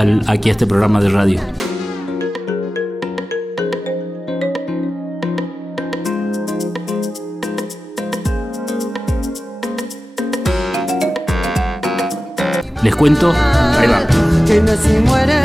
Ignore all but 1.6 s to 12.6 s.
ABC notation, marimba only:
X:1
M:4/4
L:1/16
Q:"Swing 16ths" 1/4=109
K:Gblyd
V:1 name="Marimba"
z4 B2 A2 B4 B2 A2 | c4 d8- d2 z2 | z16 | z16 |
d2 f g e3 f g2 f f3 d c |]